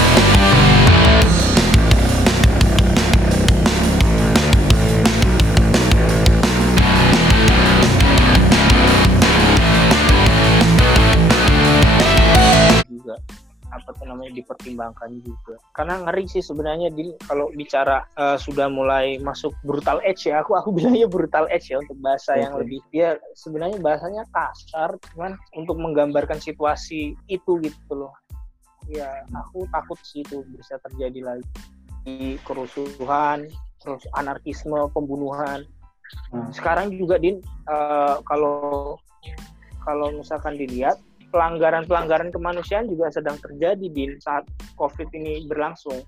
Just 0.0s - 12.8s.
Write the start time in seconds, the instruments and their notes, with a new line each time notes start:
Already playing: picked electric bass E1, distorted electric guitar E2 B2 E3
0.16 picked electric bass G1, distorted electric guitar G2 D3 G3, snare, open hi-hat
0.32 picked electric bass G2, distorted electric guitar G3 D4 G4, kick
0.51 picked electric bass G1, distorted electric guitar G2 D3 G3, high tom
0.86 picked electric bass A1, distorted electric guitar A2 E3 A3, mid tom
1.05 floor tom
1.22 picked electric bass B0, kick, crash
1.40 open hi-hat
1.57 picked electric bass E1, snare, open hi-hat
1.74 picked electric bass A1, kick, open hi-hat
1.91 picked electric bass B0, kick, open hi-hat
2.09 open hi-hat
2.25 picked electric bass B0, snare, open hi-hat
2.43 picked electric bass C#1, kick, open hi-hat
2.61 picked electric bass B0, kick, open hi-hat
2.78 picked electric bass B0, kick, open hi-hat
2.96 picked electric bass C#1, snare, open hi-hat
3.13 picked electric bass B0, kick, open hi-hat
3.31 open hi-hat
3.48 picked electric bass B0, kick, open hi-hat
3.66 picked electric bass C#1, snare, open hi-hat
3.83 open hi-hat
4.01 picked electric bass A1, kick, open hi-hat
4.18 open hi-hat
4.35 picked electric bass D2, snare, open hi-hat
4.53 picked electric bass G1, kick, open hi-hat
4.70 picked electric bass A1, kick, open hi-hat
4.89 open hi-hat
5.04 picked electric bass A1, snare, open hi-hat
5.22 picked electric bass B1, kick
5.39 picked electric bass A1, kick, open hi-hat
5.57 picked electric bass A1, kick, open hi-hat
5.73 picked electric bass B1, snare, open hi-hat
5.91 picked electric bass A1, kick, open hi-hat
6.09 open hi-hat
6.26 picked electric bass A1, kick
6.43 picked electric bass B1, snare, open hi-hat
6.61 open hi-hat
6.77 picked electric bass B0, distorted electric guitar B1 F#2 B2, kick, open hi-hat
6.96 open hi-hat
7.13 picked electric bass E1, distorted electric guitar E2 B2 E3, snare, open hi-hat
7.30 picked electric bass A1, distorted electric guitar A2 E3 A3, kick, open hi-hat
7.48 picked electric bass B0, distorted electric guitar B1 F#2 B2, kick, open hi-hat
7.66 open hi-hat
7.82 picked electric bass B0, distorted electric guitar B1 F#2, snare, open hi-hat
8.00 picked electric bass C#1, distorted electric guitar C#2 G#2 C#3, kick
8.17 picked electric bass B0, distorted electric guitar B1 F#2 B2, kick, open hi-hat
8.35 picked electric bass B0, distorted electric guitar B1 F#2, kick, open hi-hat
8.52 picked electric bass C#1, distorted electric guitar C#2 G#2 C#3, snare, open hi-hat
8.70 picked electric bass B0, distorted electric guitar B1 F#2 B2, kick, open hi-hat
8.87 open hi-hat
9.04 picked electric bass B0, distorted electric guitar B1 F#2, kick
9.22 picked electric bass C#1, distorted electric guitar C#2 G#2 C#3, snare, open hi-hat
9.40 open hi-hat
9.57 picked electric bass A1, distorted electric guitar A2 E3 A3, kick
9.74 open hi-hat
9.91 picked electric bass D2, distorted electric guitar D3 A3 D4, snare, open hi-hat
10.09 picked electric bass G1, distorted electric guitar G2 D3 G3, kick, open hi-hat
10.26 picked electric bass A1, distorted electric guitar A2 E3 A3, kick, open hi-hat
10.44 open hi-hat
10.60 picked electric bass A1, distorted electric guitar A2 E3, snare, open hi-hat
10.78 picked electric bass B1, distorted electric guitar B2 F#3 B3, kick, open hi-hat
10.95 picked electric bass A1, distorted electric guitar A2 E3 A3, kick, open hi-hat
11.13 picked electric bass A1, distorted electric guitar A2 E3, kick, open hi-hat
11.29 picked electric bass B1, distorted electric guitar B2 F#3 B3, snare, open hi-hat
11.47 picked electric bass D2, distorted electric guitar D3 A3 D4, kick, open hi-hat
11.65 open hi-hat
11.82 picked electric bass A1, distorted electric guitar A2 E3 A3, kick, open hi-hat
11.99 picked electric bass G1, distorted electric guitar G2 D3 G3, lead electric guitar E5, snare, open hi-hat
12.17 picked electric bass A1, distorted electric guitar A2 E3 A3, kick, open hi-hat
12.33 picked electric bass A1, distorted electric guitar A2 E3, lead electric guitar F#5, kick, crash
12.38 distorted electric guitar A3
12.52 picked electric bass A1, lead electric guitar E5, ride
12.70 picked electric bass A1, snare, ride